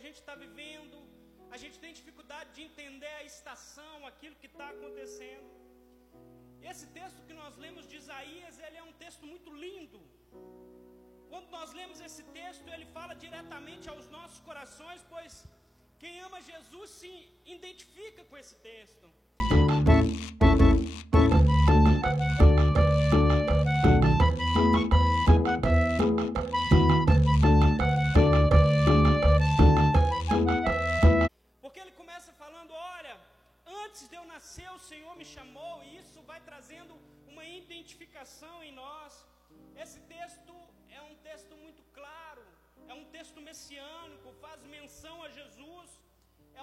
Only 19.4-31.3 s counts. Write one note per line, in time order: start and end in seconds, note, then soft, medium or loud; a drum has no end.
19.40 19.67 B5 medium
19.50 19.87 D2 medium
19.50 19.76 D4 medium
19.50 19.76 F#4 medium
19.50 19.77 A4 medium
19.50 bombo low medium
19.50 bombo rim medium
19.50 high conga medium
19.50 high timbale medium
19.50 low timbale medium
19.50 short guiro medium
19.68 19.78 A5 medium
19.68 bombo rim medium
19.68 high timbale medium
19.68 short guiro medium
19.86 20.01 A1 medium
19.86 19.99 C#4 medium
19.86 19.99 E4 medium
19.86 19.99 A4 medium
19.86 20.00 E5 loud
19.86 20.00 A5 loud
19.86 20.00 C#6 medium
19.86 bombo low medium
19.86 high conga medium
19.86 high timbale loud
19.86 long guiro loud
20.41 20.55 A1 medium
20.41 20.53 C#4 medium
20.41 20.53 E4 medium
20.41 20.53 A4 medium
20.41 20.53 E5 loud
20.41 20.53 A5 loud
20.41 20.54 C#6 loud
20.41 bombo low loud
20.41 high conga medium
20.41 high timbale loud
20.41 long guiro medium
20.59 20.73 A1 medium
20.59 20.71 C#4 medium
20.59 20.71 E4 medium
20.59 20.71 A4 medium
20.59 20.71 E5 medium
20.59 20.71 A5 medium
20.59 20.71 C#6 medium
20.59 bombo low loud
20.59 high conga medium
20.59 high timbale medium
20.59 long guiro medium
21.13 21.27 A1 loud
21.13 21.26 C#4 loud
21.13 21.26 E4 loud
21.13 21.26 A4 loud
21.13 21.25 E5 medium
21.13 21.26 A5 loud
21.13 21.25 C#6 loud
21.13 bombo low medium
21.13 high conga medium
21.13 high timbale loud
21.13 long guiro loud
21.31 21.90 D2 loud
21.31 21.39 A5 medium
21.31 bombo low medium
21.31 bombo rim medium
21.31 cowbell loud
21.31 long guiro medium
21.48 21.68 B5 medium
21.68 21.93 D4 medium
21.68 21.93 F#4 medium
21.68 21.93 A4 medium
21.68 22.01 A5 medium
21.68 bombo rim medium
21.68 high conga medium
21.68 short guiro medium
21.86 bombo rim medium
21.86 high conga medium
21.86 short guiro medium
22.03 22.33 D2 medium
22.03 22.12 F#5 medium
22.03 bombo rim medium
22.03 cowbell medium
22.03 long guiro medium
22.20 22.40 F#5 medium
22.39 22.69 D2 loud
22.39 22.65 D4 medium
22.39 22.65 F#4 medium
22.39 22.65 A4 medium
22.39 22.75 D5 medium
22.39 bombo low medium
22.39 bombo rim medium
22.39 high conga medium
22.39 short guiro medium
22.58 bombo rim medium
22.58 short guiro medium
22.75 23.34 D2 loud
22.75 23.62 D5 medium
22.75 bombo low medium
22.75 bombo rim medium
22.75 cowbell loud
22.75 long guiro medium
23.12 23.37 D4 medium
23.12 23.38 F#4 medium
23.12 23.38 A4 medium
23.12 bombo rim medium
23.12 high conga medium
23.12 short guiro medium
23.30 bombo rim medium
23.30 short guiro medium
23.48 23.78 D2 medium
23.48 bombo rim medium
23.48 cowbell medium
23.48 long guiro medium
23.66 24.00 F#5 loud
23.83 24.13 B1 medium
23.83 24.09 D4 medium
23.83 24.10 F#4 medium
23.83 24.10 A4 medium
23.83 bombo low medium
23.83 bombo rim medium
23.83 high conga medium
23.83 low conga medium
23.83 low timbale medium
23.83 short guiro medium
24.02 24.21 A5 loud
24.02 bombo rim medium
24.02 low conga medium
24.02 short guiro medium
24.20 24.78 E2 loud
24.20 24.28 B5 loud
24.20 bombo low medium
24.20 bombo rim medium
24.20 cowbell medium
24.20 long guiro medium
24.39 24.76 B5 loud
24.55 24.81 B3 medium
24.55 24.81 E4 medium
24.55 24.81 G#4 medium
24.55 bombo rim medium
24.55 high conga medium
24.55 short guiro medium
24.73 24.83 C#6 loud
24.73 bombo rim medium
24.73 high conga medium
24.73 short guiro medium
24.91 25.21 E2 medium
24.91 25.25 B5 loud
24.91 bombo rim medium
24.91 cowbell medium
24.91 long guiro medium
25.27 25.57 E2 loud
25.27 25.52 B3 medium
25.27 25.53 E4 medium
25.27 25.53 G#4 medium
25.27 25.36 G#5 medium
25.27 bombo low medium
25.27 bombo rim medium
25.27 high conga medium
25.27 low timbale medium
25.27 short guiro medium
25.45 25.55 F#5 loud
25.45 bombo rim medium
25.45 short guiro medium
25.63 26.21 E2 loud
25.63 25.98 E5 medium
25.63 bombo low medium
25.63 bombo rim medium
25.63 cowbell loud
25.63 long guiro medium
25.99 26.25 B3 medium
25.99 26.25 E4 medium
25.99 26.25 G#4 medium
25.99 bombo rim medium
25.99 high conga medium
25.99 short guiro medium
26.18 bombo rim medium
26.18 short guiro medium
26.35 26.65 E2 medium
26.35 bombo rim medium
26.35 cowbell medium
26.35 long guiro medium
26.54 27.04 B5 loud
26.71 27.00 E2 medium
26.71 26.97 B3 medium
26.71 26.97 E4 medium
26.71 26.97 F#4 medium
26.71 bombo low medium
26.71 bombo rim medium
26.71 high conga medium
26.71 low conga medium
26.71 short guiro medium
26.89 bombo rim medium
26.89 low conga medium
26.89 short guiro medium
27.07 27.65 D2 loud
27.07 27.16 A5 loud
27.07 bombo low medium
27.07 bombo rim medium
27.07 cowbell loud
27.07 long guiro medium
27.27 27.35 B5 loud
27.43 27.69 D4 medium
27.43 27.69 F#4 medium
27.43 27.69 A4 medium
27.43 27.77 A5 loud
27.43 bombo rim medium
27.43 high conga medium
27.43 short guiro medium
27.61 bombo rim medium
27.61 high conga medium
27.61 short guiro medium
27.79 28.08 D2 medium
27.79 27.95 F#5 medium
27.79 bombo rim medium
27.79 cowbell medium
27.79 long guiro medium
27.97 28.14 F#5 medium
28.15 28.44 D2 medium
28.15 28.40 D4 medium
28.15 28.41 F#4 medium
28.15 28.41 A4 medium
28.15 28.49 D5 medium
28.15 bombo low medium
28.15 bombo rim medium
28.15 high conga medium
28.15 low timbale medium
28.15 short guiro medium
28.33 bombo rim medium
28.33 short guiro medium
28.51 29.09 D2 loud
28.51 29.37 D5 loud
28.51 bombo low medium
28.51 bombo rim medium
28.51 cowbell loud
28.51 long guiro medium
28.87 29.12 D4 medium
28.87 29.12 F#4 medium
28.87 29.12 G#4 medium
28.87 bombo rim medium
28.87 high conga medium
28.87 short guiro medium
29.05 bombo rim medium
29.05 high conga medium
29.05 short guiro medium
29.22 29.52 D2 medium
29.22 bombo rim medium
29.22 cowbell medium
29.22 long guiro medium
29.40 29.96 A5 loud
29.58 29.88 D2 loud
29.58 29.84 D4 medium
29.58 29.84 F#4 medium
29.58 29.85 A4 medium
29.58 bombo low medium
29.58 bombo rim medium
29.58 high conga medium
29.58 low conga medium
29.58 low timbale medium
29.58 short guiro medium
29.77 bombo rim medium
29.77 short guiro medium
29.94 30.53 E2 loud
29.94 30.11 G#5 medium
29.94 bombo low medium
29.94 bombo rim medium
29.94 cowbell loud
29.94 long guiro medium
30.12 30.20 B5 loud
30.29 30.56 B3 medium
30.29 30.57 E4 medium
30.29 30.57 G#4 medium
30.29 30.37 G#5 loud
30.29 bombo rim medium
30.29 high conga medium
30.29 short guiro medium
30.46 30.66 F#5 medium
30.46 bombo rim medium
30.46 short guiro medium
30.65 30.95 E2 medium
30.65 31.28 E5 medium
30.65 bombo rim medium
30.65 cowbell medium
30.65 long guiro medium
31.03 31.28 E2 medium
31.03 31.28 B3 medium
31.03 31.28 E4 medium
31.03 31.28 B4 medium
31.03 bombo low medium
31.03 bombo rim medium
31.03 high conga medium
31.03 short guiro medium
31.21 bombo rim medium
31.21 short guiro medium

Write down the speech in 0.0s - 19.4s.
gente está vivendo, a gente tem dificuldade de entender a estação, aquilo que está acontecendo. Esse texto que nós lemos de Isaías, ele é um texto muito lindo. Quando nós lemos esse texto, ele fala diretamente aos nossos corações, pois quem ama Jesus se identifica com esse texto.